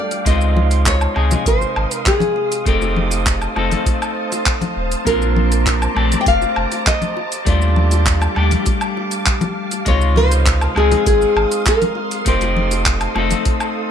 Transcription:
Already playing: G3 A3 D4 G4 A4 D5 F5 G5 D6
0.11 open hi-hat, high bongo, shaker
0.25 C#2 G#3 C4 D#4 F4 D#5 C6 D#6, kick, open hi-hat, shaker
0.41 shaker
0.56 high bongo, high conga
0.71 open hi-hat, shaker
0.86 C#5, kick, clap, open hi-hat, high bongo, shaker
1.01 low woodblock, shaker
1.14 C#2 C3 G#3 D#4 G#4, low woodblock
1.31 open hi-hat, high bongo, high conga, low conga, shaker
1.46 G#1 C5, kick, open hi-hat, shaker
1.61 high bongo, shaker
1.76 G#1, low woodblock
1.91 A#4, open hi-hat, shaker
2.06 G#4, kick, clap, open hi-hat, high bongo, shaker
2.20 open hi-hat, high conga, shaker
2.36 high bongo
2.52 open hi-hat, shaker
2.65 F1 A3 C4 D#4 G4 A4 C5 F5 A5, kick, open hi-hat, shaker
2.82 high bongo, shaker
2.96 high conga
3.11 open hi-hat, high bongo, shaker
3.26 kick, clap, open hi-hat, shaker
3.42 low woodblock, shaker
3.56 F1 A3 C4 D#4 A4, high bongo, low woodblock
3.72 open hi-hat, high conga, low conga, shaker
3.86 kick, open hi-hat, high bongo, shaker
4.02 low woodblock, shaker
4.32 open hi-hat, high bongo, shaker
4.46 kick, clap, open hi-hat, shaker
4.61 open hi-hat, high bongo, high conga, shaker
4.77 D#1
4.92 open hi-hat, shaker
5.05 A#1 A#3 C4 D4 F4 A#4 A#5 D6, kick, open hi-hat, shaker
5.22 high bongo, shaker
5.36 high conga
5.52 open hi-hat, shaker
5.66 kick, clap, open hi-hat, high bongo, shaker
5.82 low woodblock, shaker
5.95 A#1 A3 C4 D4 G4, high bongo, low woodblock
6.12 open hi-hat, high conga, low conga, shaker
6.21 G5
6.26 F1 F5, kick, open hi-hat, shaker
6.42 high bongo, shaker
6.56 F1, low woodblock
6.72 open hi-hat, high bongo, shaker
6.87 D#5, kick, clap, open hi-hat, shaker
7.02 open hi-hat, high conga, shaker
7.16 G4 F5 D6, high bongo
7.32 open hi-hat, shaker
7.45 D#2 G3 A3 D4 F4 D5, kick, open hi-hat, high bongo, shaker
7.62 shaker
7.76 high conga
7.91 open hi-hat, high bongo, shaker
8.06 kick, clap, open hi-hat, shaker
8.21 high bongo, low woodblock, shaker
8.35 D#2 G3 A3 D4 G4, low woodblock
8.51 open hi-hat, high conga, low conga, shaker
8.66 kick, open hi-hat, high bongo, shaker
8.81 low woodblock, shaker
8.97 high bongo
9.11 open hi-hat, shaker
9.26 kick, clap, open hi-hat, shaker
9.41 open hi-hat, high bongo, high conga, shaker
9.71 open hi-hat, high bongo, shaker
9.85 C#2 C3 G#3 D#4 F4 C#5 C6 D#6, kick, open hi-hat, shaker
10.01 shaker
10.16 C5, high bongo, high conga
10.31 open hi-hat, shaker
10.46 kick, clap, open hi-hat, high bongo, shaker
10.61 low woodblock, shaker
10.75 C#2 G#3 C4 D#4 G#4, low woodblock
10.91 open hi-hat, high bongo, high conga, low conga, shaker
11.06 G#1 G#4, kick, open hi-hat, shaker
11.21 high bongo, shaker
11.36 G#1, low woodblock
11.52 open hi-hat, shaker
11.66 A#4, kick, clap, open hi-hat, high bongo, shaker
11.82 open hi-hat, high conga, shaker
11.95 high bongo
12.11 open hi-hat, shaker
12.25 F1 A3 C4 D#4 G4 A4 C5 D#6, kick, open hi-hat, shaker
12.41 open hi-hat, high bongo, shaker
12.56 high conga
12.71 open hi-hat, high bongo, shaker
12.86 kick, clap, open hi-hat, shaker
13.01 open hi-hat, low woodblock, shaker
13.15 F1 A3 C4 D#4 A4, high bongo, low woodblock
13.31 open hi-hat, high conga, low conga, shaker
13.45 kick, open hi-hat, high bongo, shaker
13.60 low woodblock, shaker

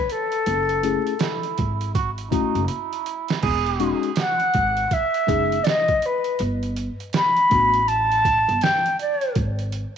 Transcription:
Already playing: B4
0.10 A4, closed hi-hat
0.32 closed hi-hat
0.46 F#1, closed hi-hat
0.69 closed hi-hat
0.83 A3 C#4 E4 G#4, closed hi-hat
1.07 closed hi-hat
1.19 E4, snare, closed hi-hat
1.43 closed hi-hat
1.58 G#1, kick, closed hi-hat
1.81 closed hi-hat
1.95 F#4, kick, closed hi-hat
2.18 closed hi-hat
2.31 A3 C#4 D#4 E4 F#4, kick, closed hi-hat
2.55 F#1, closed hi-hat
2.68 E4, closed hi-hat
2.93 closed hi-hat
3.06 closed hi-hat
3.28 snare, closed hi-hat
3.43 E1 G#4, kick, crash
3.66 closed hi-hat
3.80 G#3 C#4 D#4 F#4, closed hi-hat
4.03 closed hi-hat
4.16 F#5, snare, closed hi-hat
4.40 closed hi-hat
4.54 G#1, kick, closed hi-hat
4.77 closed hi-hat
4.91 E5, kick, closed hi-hat
5.14 closed hi-hat
5.27 F#1 G#3 C#4 D#4 G#4, kick, closed hi-hat
5.52 closed hi-hat
5.63 D5, snare, closed hi-hat
5.69 D#5
5.88 kick, closed hi-hat
6.02 B4, closed hi-hat
6.24 closed hi-hat
6.39 G1, closed hi-hat
6.63 closed hi-hat
6.76 closed hi-hat
7.00 closed hi-hat
7.13 B5, snare, closed hi-hat
7.37 closed hi-hat
7.50 A1 A3 B3 D4 F#4, kick, closed hi-hat
7.74 closed hi-hat
7.87 A5, closed hi-hat
8.12 closed hi-hat
8.25 kick, closed hi-hat
8.48 G1, closed hi-hat
8.61 G5, snare, closed hi-hat
8.86 closed hi-hat
8.99 D5, closed hi-hat
9.21 closed hi-hat
9.35 G#1, kick, closed hi-hat
9.59 closed hi-hat
9.72 closed hi-hat

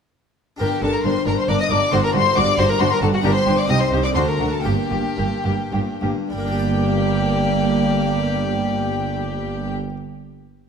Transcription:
0.56 D4 G4 A#4
0.60 G1 G2 D4 G5
0.82 G1 G2 D4 A4 A#4 A5
0.93 A#4 A#5
1.04 G1 G2 D4 A#4 C5 C6
1.26 G1 G2 D4 A#4 A#5
1.37 C5 C6
1.48 G1 G2 D4 A#4 D5 D6
1.60 D#5 D#6
1.70 G1 G2 D4 A#4 D5 D6
1.89 G2 D4 F#4 A4
1.93 G1 G2 C5 C6
2.04 A#4 A#5
2.14 G1 G2 D4 F#4 C5 C6
2.35 G1 G2 D4 F#4 D5 D6
2.58 G1 G2 D4 F#4 C5 C6
2.70 A#4 A#5
2.80 G1 G2 D4 F#4 C5 C6
2.92 A#4 A#5
3.01 G1 G2 D4 F#4 A4 A5
3.14 F#4 F#5
3.20 D4 G4
3.24 G1 G2 A#4 A#5
3.36 C5 C6
3.46 G1 G2 D4 G4
3.58 D5 D6
3.65 C4 D#4 G4
3.69 C2 D#4 D#5 D#6
3.80 C5 C6
3.92 C2 D#4 G4
4.04 D5 D6
4.12 D2 A3 D4 F#4 C5 C6
4.16 D2 D4
4.28 A#4 A#5
4.39 D2 D4 F#4
4.52 A4 A5
4.61 A#3 D4 G4 G5
4.65 G1 G2 A#3 G4
4.90 G1 G2 A#3 G4
5.17 G1 G2 A#3 G4
5.44 G1 G2 A#3 G4
5.72 G1 G2 A#3 G4
6.01 G1 G2 A#3 G4
6.30 G1 G2 G3 A#3 G4 D5 G5
6.38 A#3
6.45 D4
6.51 G4
6.58 D5

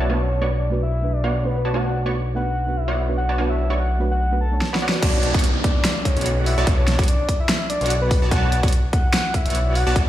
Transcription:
Already playing: B1 E5, downlifter
0.00 B3 F#4 C#5 D5 A5
0.08 A3 B3 D4 F#4 B4 C#5 D5 A5
0.21 C#5
0.40 A3 B3 D4 F#4 B4 C#5 D5 C#6
0.51 D5
0.70 A3 B3 D4 F#4 B4
0.83 E5
1.02 A3 B3 D4 F#4 B4
1.12 D5
1.24 B3 F#4 C#5 D5 F#5
1.43 A3 B3 D4 F#4 B4
1.65 B3 F#4 C#5 D5 A5
1.73 A3 B3 D4 F#4 B4 C#5 D5 F#5 A5
2.05 A3 B3 D4 F#4 B4 C#5 D5 C#6
2.35 A3 B3 D4 F#4 B4 F#5
2.67 A3 B3 D4 F#4 B4
2.77 E5
2.88 B3 F#4 C#5 D5 F#5
3.08 A3 B3 D4 F#4 B4
3.18 F#5
3.29 B3 F#4 C#5 D5 A5
3.37 A3 B3 D4 F#4 B4 C#5 D5 A5
3.50 E5
3.69 A3 B3 D4 F#4 B4 C#5 D5 C#6
3.79 F#5
3.99 A3 B3 D4 F#4 B4
4.11 F#5
4.31 A3 B3 D4 F#4 B4
4.41 A5
4.51 A3 B3 D4 F#4 C#5
4.61 snare
4.73 B3 F#4 C#5 D5 B5, snare
4.82 B3 F#4 C#5 D5 F#5
4.89 snare
5.02 B1 B3 F#4 C#5 D5 A5, kick, closed hi-hat, crash, downlifter
5.23 closed hi-hat
5.34 B1 B3 F#4 C#5 D5 C#6, kick, closed hi-hat
5.39 closed hi-hat
5.44 closed hi-hat
5.64 D5, kick, closed hi-hat
5.85 snare, closed hi-hat
6.05 C#5, kick, closed hi-hat
6.17 B1 B3 F#4 C#5 D5 F#5, closed hi-hat
6.21 closed hi-hat
6.26 closed hi-hat
6.46 E5, open hi-hat
6.58 B1 B3 F#4 C#5 D5 A5
6.67 B1 B3, kick, closed hi-hat
6.78 C#5
6.88 snare, closed hi-hat
6.99 B1 B3 F#4 C#5 D5 C#6, kick, closed hi-hat
7.03 closed hi-hat
7.08 D5, closed hi-hat
7.29 kick, closed hi-hat
7.40 E5
7.49 snare, closed hi-hat
7.70 D5, closed hi-hat
7.81 B1 B3 F#4 C#5 D5 F#5, closed hi-hat
7.86 closed hi-hat
7.90 closed hi-hat
8.02 B4
8.11 kick, open hi-hat
8.22 B1 B3 F#4 C#5 D5 A5
8.31 B1 B3 F#4 C#5 D5 F#5 A5, kick, closed hi-hat
8.52 closed hi-hat
8.63 B1 B3 F#4 C#5 D5 C#6, kick, closed hi-hat
8.68 closed hi-hat
8.73 closed hi-hat
8.93 F#5, kick, closed hi-hat
9.14 snare, closed hi-hat
9.34 E5, kick, closed hi-hat
9.45 B1 B3 F#4 C#5 D5 F#5, closed hi-hat
9.50 closed hi-hat
9.55 closed hi-hat
9.75 F#5, open hi-hat
9.87 B1 B3 F#4 C#5 D5 A5
9.96 B1 B3 F#4 C#5 D5 A5, kick, closed hi-hat

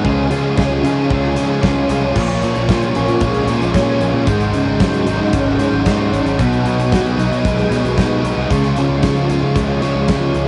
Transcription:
0.03 C#2 C#3 F3 G#3 C#4 F4 G#4 C#5 F5 C#6, kick
0.29 C#3 F3 G#3 C#4 F4 G#4, closed hi-hat
0.56 C#2 C#3 F3 G#3 C#4 F4 G#4, kick, snare
0.83 C#3 F3 G#3 C#4 F4 G#4, closed hi-hat
1.10 C#2 C#3 F3 G#3 C#4 F4 G#4, kick
1.36 C#3 F3 G#3 C#4 F4 G#4, closed hi-hat
1.62 C#2 C#3 F3 G#3 C#4 F4 G#4, kick, snare
1.67 C#4
1.89 C2 G#3 C#4 F4 G#4, closed hi-hat
1.93 F3
2.14 A#1 A#2 F3 A#3 C#4 F4 A#4 C#5 G#5 C#6, kick, crash
2.29 closed hi-hat
2.42 A#2 F3, closed hi-hat
2.55 A#1, closed hi-hat
2.68 A#2 F3 A#3 C#4 F4 C#5, kick, snare, closed hi-hat
2.82 closed hi-hat
2.95 A#1 A#3 C#4 F4 C#5, closed hi-hat
3.08 A#2, closed hi-hat
3.20 A#1 G#3, kick, closed hi-hat
3.34 closed hi-hat
3.47 A#2 F3 A#3 C#4 F4 C#5, closed hi-hat
3.62 A#1, closed hi-hat
3.74 A#2 A#3 C#4 F4 C#5, kick, snare, closed hi-hat
4.00 A#1 G#3, closed hi-hat
4.14 A#2
4.26 G#1 G#2 G#3 D#4 F#4 G#4 C5 F#5 G#5, kick, closed hi-hat
4.41 closed hi-hat
4.52 G#2 C#3, closed hi-hat
4.66 G#1
4.80 G#2 F#3 G#3 D#4 F#4 C5, kick, snare, closed hi-hat
4.94 closed hi-hat
5.06 G#1 D#4 F#4 C5, closed hi-hat
5.20 G#2
5.33 G#1 C#4, kick, closed hi-hat
5.59 G#2 F#3 D#4 F#4 C5, closed hi-hat
5.72 G#1
5.85 G#2 G#3 D#4 F#4 C5, kick, snare, closed hi-hat
6.11 G#1 C#4, closed hi-hat
6.24 G#1, closed hi-hat
6.38 B1 B2 F#3 B3 D#4 F#4 B4 G#5 D#6, kick, closed hi-hat
6.53 closed hi-hat
6.65 B2 F#3, closed hi-hat
6.78 B1, closed hi-hat
6.91 B2 F#3 B3 D#4 F#4 B4, kick, snare, closed hi-hat
7.06 closed hi-hat
7.17 B1 B3 D#4 F#4 B4, closed hi-hat
7.31 B2, closed hi-hat
7.45 B1 G#3, kick, closed hi-hat
7.59 closed hi-hat
7.70 B2 F#3 B3 D#4 F#4 B4, snare, closed hi-hat
7.84 B1, closed hi-hat
7.97 B2 B3 D#4 F#4 B4, kick, snare, closed hi-hat
8.23 B1 G#3, closed hi-hat
8.36 C2
8.50 C#2 C#3 F3 G#3 C#4 F4 C#5 F5 C#6, kick, closed hi-hat
8.64 closed hi-hat
8.76 C#3 F3, closed hi-hat
8.89 C#2
9.02 C#3 F3 G#3 C#4 F4 C#5, kick, snare, closed hi-hat
9.16 closed hi-hat
9.29 C#2 G#3 C#4 F4 C#5, closed hi-hat
9.43 C#3
9.55 C#2 G#3, kick, closed hi-hat
9.82 C#3 F3 G#3 C#4 F4 C#5, snare, closed hi-hat
9.95 C#2
10.08 C#3 G#3 C#4 F4 C#5, kick, snare, closed hi-hat
10.34 C#2 G#3, closed hi-hat

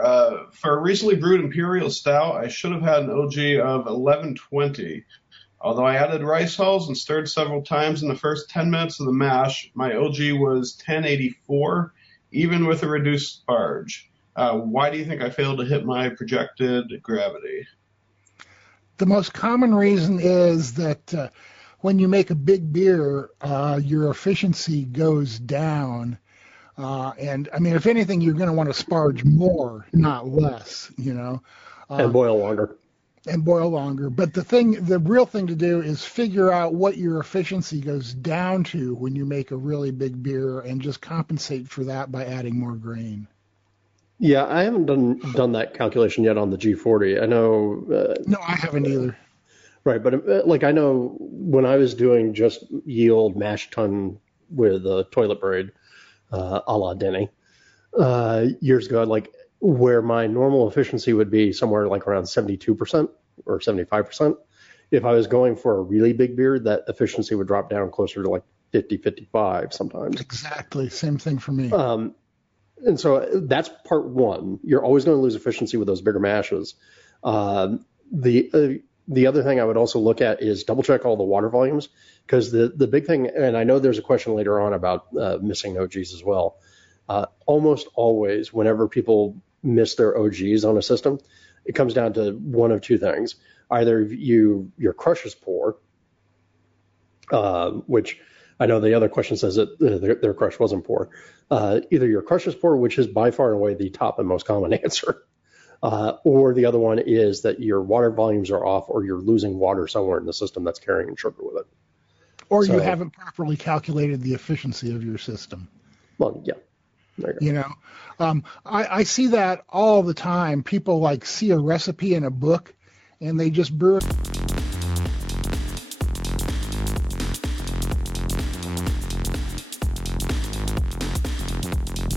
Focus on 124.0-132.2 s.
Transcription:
124.01 closed hi-hat, cabasa
124.10 F1, kick, cabasa
124.25 closed hi-hat, cabasa
124.34 open hi-hat
124.49 F1, closed hi-hat, cabasa
124.58 kick, snare, cabasa
124.72 F2, closed hi-hat, cabasa
124.82 open hi-hat
124.96 closed hi-hat, cabasa
125.06 F1, kick, snare, cabasa
125.20 F1, cabasa
125.29 open hi-hat
125.44 F1, closed hi-hat, cabasa
125.53 kick, snare, cabasa
125.68 cabasa
125.77 open hi-hat
125.91 closed hi-hat, cabasa
126.01 F1, kick, cabasa
126.15 closed hi-hat, cabasa
126.25 open hi-hat
126.39 F1, closed hi-hat, cabasa
126.48 G#1, kick, snare, cabasa
126.63 closed hi-hat, cabasa
126.72 open hi-hat
126.87 closed hi-hat, cabasa
126.96 F1, kick, cabasa
127.10 F1, closed hi-hat, cabasa
127.20 snare, open hi-hat
127.34 closed hi-hat, cabasa
127.44 kick, snare, cabasa
127.58 F1, closed hi-hat, cabasa
127.67 open hi-hat
127.82 closed hi-hat, cabasa
127.91 F1, kick, cabasa
128.06 closed hi-hat, cabasa
128.15 open hi-hat
128.30 F1, closed hi-hat, cabasa
128.39 kick, snare, cabasa
128.53 F2, closed hi-hat, cabasa
128.63 open hi-hat
128.77 closed hi-hat, cabasa
128.87 F1, kick, snare, cabasa
129.01 F1, cabasa
129.10 open hi-hat
129.25 F1, closed hi-hat, cabasa
129.34 kick, snare, cabasa
129.49 cabasa
129.58 open hi-hat
129.72 closed hi-hat, cabasa
129.82 F1, kick, cabasa
129.96 closed hi-hat, cabasa
130.06 open hi-hat
130.20 F1, closed hi-hat, cabasa
130.29 G#1, kick, snare, cabasa
130.44 closed hi-hat, cabasa
130.53 open hi-hat
130.68 closed hi-hat, cabasa
130.77 F1, kick, cabasa
130.91 closed hi-hat, cabasa
131.01 snare, open hi-hat
131.15 kick, closed hi-hat, cabasa
131.25 kick, snare, cabasa
131.39 F1, closed hi-hat, cabasa
131.48 F1, open hi-hat
131.63 F2, closed hi-hat, cabasa
131.72 F1, kick, cabasa
131.87 closed hi-hat, cabasa
131.96 open hi-hat
132.10 F1, closed hi-hat, cabasa

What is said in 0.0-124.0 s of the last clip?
Uh, for a recently brewed imperial stout, I should have had an OG of 1120. Although I added rice hulls and stirred several times in the first 10 minutes of the mash, my OG was 1084, even with a reduced sparge. Uh, why do you think I failed to hit my projected gravity? The most common reason is that uh, when you make a big beer, uh, your efficiency goes down. Uh, and I mean, if anything, you're going to want to sparge more, not less, you know, and boil longer. and boil longer. But the thing, the real thing to do is figure out what your efficiency goes down to when you make a really big beer and just compensate for that by adding more grain. Yeah, I haven't done done that calculation yet on the G40. I know, uh, No, I haven't either. right, but uh, like I know when I was doing just yield mash tun with a toilet braid, uh, a la Denny, uh, years ago, like where my normal efficiency would be somewhere like around 72% or 75%. If I was going for a really big beer, that efficiency would drop down closer to like 50, 55 sometimes. Exactly. Same thing for me. Um, and so that's part one. You're always going to lose efficiency with those bigger mashes. Um, the uh, the other thing I would also look at is double check all the water volumes because the the big thing, and I know there's a question later on about uh, missing OGs as well. Uh, almost always, whenever people miss their OGs on a system, it comes down to one of two things: either you your crush is poor, uh, which I know the other question says that their, their crush wasn't poor. Uh, either your crush is poor, which is by far and away the top and most common answer, uh, or the other one is that your water volumes are off, or you're losing water somewhere in the system that's carrying sugar with it. Or so, you haven't properly calculated the efficiency of your system. Well, yeah. You, you, know, um, I, I see that all the time. People like see a recipe in a book and they just brew